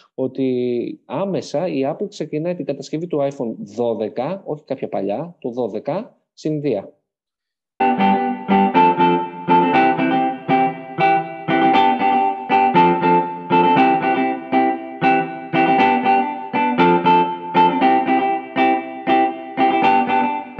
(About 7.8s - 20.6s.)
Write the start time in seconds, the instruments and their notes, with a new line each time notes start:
7.98 clean electric guitar G3 B3 D4 G4
8.12 clean electric guitar B3 G4
8.48 clean electric guitar G3 B3 D4 G4
8.74 clean electric guitar F3 C4 D4 A4
8.98 clean electric guitar F3 C4 D4 A4
9.48 clean electric guitar F3 C4 D4 A4
9.61 clean electric guitar C4 D4 A4
9.73 clean electric guitar E3 C4 E4 G4
9.98 clean electric guitar E3 C4 E4, muted clean electric guitar stroke
10.11 clean electric guitar C4 E4 G4
10.48 clean electric guitar E3 C4 E4 G4
10.98 clean electric guitar E3 E4 G4
11.48 clean electric guitar E3 C4 E4 G4
11.61 clean electric guitar C4 E4 G4
11.74 clean electric guitar B3 D4 G4
11.99 clean electric guitar B3 D4 G4
12.12 clean electric guitar D4 G4
12.50 clean electric guitar B3 D4 G4
12.74 clean electric guitar F3 C4 D4 A4
13.01 clean electric guitar F3 C4 D4 A4
13.50 clean electric guitar F3 C4 D4 A4
13.63 clean electric guitar C4 D4 A4
13.76 clean electric guitar E3 C4 E4 G4
14.01 clean electric guitar E3 C4 E4 G4
14.14 clean electric guitar C4 E4 G4
14.52 clean electric guitar C4 E4 G4
15.02 clean electric guitar E3 C4 E4 G4
15.53 clean electric guitar E3 C4 E4 G4
15.66 clean electric guitar C4 E4 G4
15.78 clean electric guitar B3 D4 G4
16.03 clean electric guitar B3 D4 G4
16.18 clean electric guitar D4
16.54 clean electric guitar B3 D4, muted clean electric guitar stroke
16.78 clean electric guitar F3 C4 D4 A4
17.04 clean electric guitar F3 C4 D4 A4
17.54 clean electric guitar F3 C4 D4 A4
17.69 clean electric guitar C4 D4, muted clean electric guitar stroke
17.81 clean electric guitar C4 E4 G4
18.06 clean electric guitar C4 E4 G4
18.19 clean electric guitar E4 G4
18.56 clean electric guitar C4 E4 G4
19.07 clean electric guitar C4 E4 G4
19.57 clean electric guitar C4 E4 G4
19.71 clean electric guitar E4 G4
19.82 clean electric guitar B3 D4 G4
20.07 clean electric guitar B3 D4 G4
20.21 clean electric guitar D4, muted clean electric guitar stroke